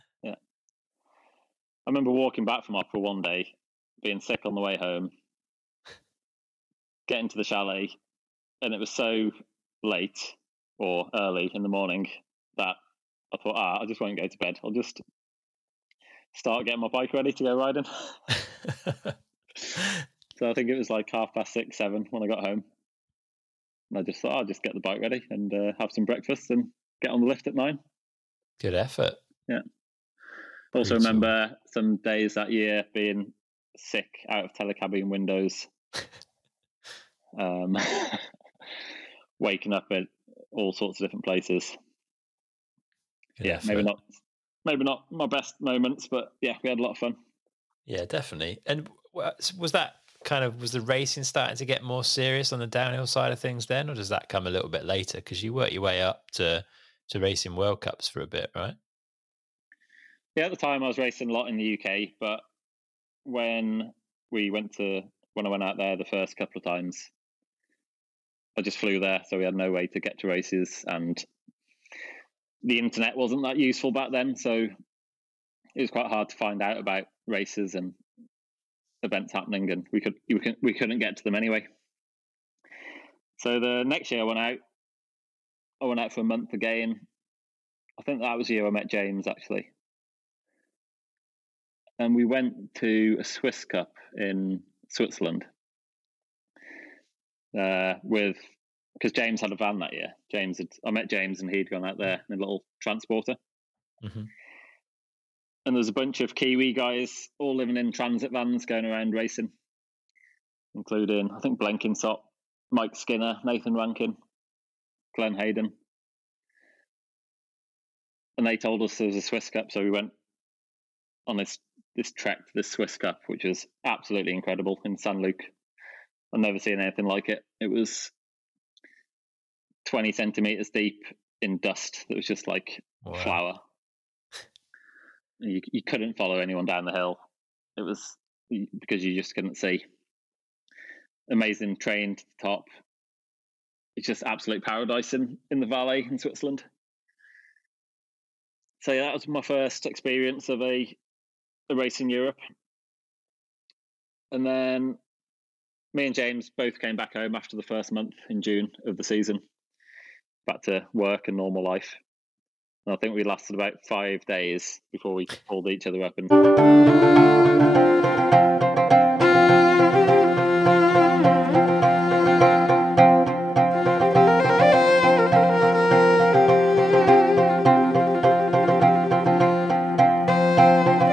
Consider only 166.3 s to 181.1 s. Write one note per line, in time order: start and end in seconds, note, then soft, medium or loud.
166.30 166.41 G3 medium
166.30 166.42 D4 medium
166.30 166.45 D4 medium
166.30 166.46 D4 medium
166.43 166.56 G3 medium
166.43 166.56 D4 medium
166.57 166.81 D3 medium
166.57 166.82 A3 medium
166.57 166.89 D4 medium
166.57 166.91 D4 medium
166.86 166.99 D3 medium
166.86 166.99 A3 medium
166.86 167.61 F4 medium
167.02 167.14 D3 medium
167.02 167.14 A3 medium
167.16 167.40 D3 medium
167.16 167.40 A3 loud
167.45 167.57 D3 medium
167.45 167.58 A3 medium
167.60 167.72 D3 medium
167.60 167.72 A3 medium
167.60 168.59 F4 medium
167.75 167.98 F3 medium
167.75 167.99 C4 medium
168.03 168.16 F3 medium
168.03 168.16 C4 medium
168.17 168.30 F3 medium
168.17 168.30 C4 medium
168.32 168.56 F3 loud
168.32 168.56 C4 loud
168.61 168.73 F3 medium
168.61 168.74 C4 medium
168.76 168.88 F3 medium
168.76 168.89 C4 medium
168.90 169.14 F3 loud
168.90 173.56 F3 medium
168.90 169.15 C4 loud
169.20 169.32 F3 medium
169.20 169.32 C4 medium
169.20 169.97 F4 loud
169.34 169.46 F3 medium
169.34 169.47 C4 medium
169.49 169.73 F3 medium
169.49 169.73 C4 medium
169.79 169.90 F3 medium
169.79 169.91 C4 medium
169.93 170.05 F3 medium
169.93 170.05 C4 medium
169.93 170.25 G4 medium
170.07 170.31 F3 medium
170.07 170.31 C4 medium
170.24 171.28 F4 loud
170.37 170.60 F3 medium
170.37 170.61 C4 medium
170.66 170.89 F3 medium
170.66 170.90 C4 medium
170.94 171.18 F3 medium
170.94 171.19 C4 medium
171.24 171.47 F3 medium
171.24 171.48 C4 medium
171.24 171.58 C4 medium
171.54 171.65 F3 medium
171.54 171.66 C4 medium
171.54 173.30 F4 medium
171.68 171.80 F3 medium
171.68 171.80 C4 medium
171.82 172.06 F3 medium
171.82 172.06 C4 medium
172.11 172.23 F3 medium
172.11 172.23 C4 medium
172.26 172.38 F3 medium
172.26 172.38 C4 medium
172.40 172.64 F3 medium
172.40 172.64 C4 loud
172.69 172.93 F3 medium
172.69 172.93 C4 medium
172.97 173.22 F3 loud
172.97 173.22 C4 loud
173.26 173.51 F3 medium
173.26 173.51 C4 medium
173.56 173.80 F3 medium
173.56 178.23 F3 medium
173.56 173.80 C4 medium
173.72 174.03 F4 medium
173.85 173.98 F3 medium
173.85 173.98 C4 medium
174.00 174.12 F3 medium
174.00 174.13 C4 medium
174.00 174.13 G4 medium
174.13 174.39 F3 medium
174.13 174.39 C4 medium
174.13 174.29 G4 medium
174.27 174.41 A#4 medium
174.40 174.51 C5 medium
174.44 174.56 F3 medium
174.44 174.57 C4 medium
174.49 174.63 A#4 medium
174.59 174.71 F3 medium
174.59 174.71 C4 medium
174.59 174.74 D5 medium
174.72 174.97 F3 medium
174.72 174.97 C4 medium
174.72 175.20 C5 loud
175.03 175.26 F3 medium
175.03 175.27 C4 medium
175.18 175.28 A#4 medium
175.27 175.38 C5 medium
175.32 175.55 F3 medium
175.32 175.56 C4 medium
175.36 175.45 A#4 medium
175.43 175.51 C5 medium
175.49 175.74 A#4 medium
175.62 175.85 F3 medium
175.62 175.85 C4 medium
175.75 176.34 A#4 medium
175.91 176.14 F3 medium
175.91 176.14 C4 medium
176.19 176.31 F3 medium
176.19 176.32 C4 medium
176.33 176.46 F3 medium
176.33 176.46 C4 medium
176.33 177.51 G4 medium
176.48 176.72 F3 medium
176.48 176.72 C4 medium
176.77 176.89 F3 medium
176.77 176.90 C4 medium
176.93 177.04 F3 medium
176.93 177.05 C4 medium
177.07 177.30 F3 medium
177.07 177.31 C4 loud
177.37 177.60 F3 medium
177.37 177.60 C4 medium
177.50 177.60 F4 medium
177.58 177.68 G4 medium
177.65 177.89 F3 medium
177.65 177.89 C4 loud
177.65 177.78 F4 medium
177.76 177.85 G4 soft
177.83 177.92 F4 medium
177.90 178.01 G4 medium
177.94 178.18 F3 medium
177.94 178.18 C4 medium
178.00 178.09 F4 medium
178.07 178.16 G4 medium
178.15 178.25 F4 medium
178.23 178.47 F3 medium
178.23 181.13 F3 medium
178.23 178.47 C4 medium
178.23 178.33 G4 medium
178.32 178.41 F4 medium
178.40 178.49 G4 medium
178.48 178.56 F4 medium
178.53 178.65 F3 medium
178.53 178.65 C4 medium
178.53 178.65 G4 medium
178.64 178.79 F3 medium
178.64 178.72 F4 medium
178.68 178.80 C4 medium
178.68 178.81 G4 medium
178.80 179.05 F3 medium
178.80 179.06 C4 medium
178.80 178.89 F4 medium
178.87 178.97 G4 medium
178.95 179.05 F4 medium
179.03 179.13 G4 medium
179.11 179.23 F3 medium
179.11 179.23 C4 medium
179.11 179.21 F4 medium
179.19 179.27 G4 medium
179.25 179.37 F3 medium
179.25 179.38 C4 medium
179.25 179.90 F4 medium
179.40 179.64 F3 medium
179.40 179.64 C4 medium
179.70 179.93 F3 medium
179.70 179.93 C4 medium
179.98 180.22 F3 medium
179.98 180.22 C4 loud
180.28 180.51 F3 medium
180.28 180.52 C4 medium
180.28 181.04 C5 medium
180.57 180.80 F3 medium
180.57 180.81 C4 loud
180.86 180.98 F3 medium
180.86 180.98 C4 medium
181.00 181.12 F3 medium
181.00 181.13 C4 medium
181.09 181.13 D5 medium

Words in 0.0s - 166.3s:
yeah. I remember walking back from opera one day, being sick on the way home, getting to the chalet, and it was so late or early in the morning that I thought, ah, I just won't go to bed. I'll just start getting my bike ready to go riding. so I think it was like half past six, seven when I got home. And I just thought, I'll just get the bike ready and uh, have some breakfast and get on the lift at nine. Good effort. Yeah. Also, remember some days that year being sick out of telecabine windows, um, waking up at all sorts of different places. Good yeah, effort. maybe not, maybe not my best moments, but yeah, we had a lot of fun. Yeah, definitely. And was that kind of was the racing starting to get more serious on the downhill side of things then, or does that come a little bit later? Because you work your way up to to racing World Cups for a bit, right? Yeah, at the time I was racing a lot in the UK, but when we went to when I went out there the first couple of times, I just flew there, so we had no way to get to races, and the internet wasn't that useful back then, so it was quite hard to find out about races and events happening, and we could we couldn't, we couldn't get to them anyway. So the next year I went out. I went out for a month again. I think that was the year I met James actually and we went to a Swiss Cup in Switzerland uh, with because James had a van that year. James had I met James and he'd gone out there in a little transporter, Mm-hmm. and there's a bunch of Kiwi guys all living in transit vans going around racing, including I think Blenkinsop, Mike Skinner, Nathan Rankin, Glenn Hayden. And they told us there was a Swiss Cup, so we went on this this trek to the Swiss Cup, which was absolutely incredible in Saint-Luc. I've never seen anything like it. It was 20 centimeters deep in dust that was just like Wow. flour. You, you couldn't follow anyone down the hill. It was because you just couldn't see. Amazing train to the top. It's just absolute paradise in, in the Valais in Switzerland. So yeah, that was my first experience of a a race in Europe. And then me and James both came back home after the first month in June of the season, back to work and normal life. And I think we lasted about five days before we pulled each other up and